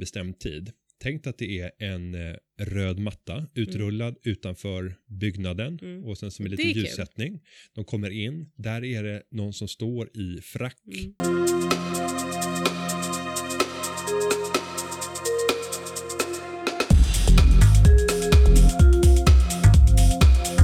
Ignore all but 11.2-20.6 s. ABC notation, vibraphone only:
X:1
M:4/4
L:1/16
Q:"Swing 16ths" 1/4=127
K:Fm
V:1 name="Vibraphone"
F F z12 z2 | z8 A A z6 | z2 B B z12 | z8 A A z A A z3 |
F F z12 z2 |]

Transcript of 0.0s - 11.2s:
bestämd tid. Tänk dig att det är en eh, röd matta utrullad utanför byggnaden Mm. och sen som är Det lite är kul. ljussättning. De kommer in, där är det någon som står i frack Mm.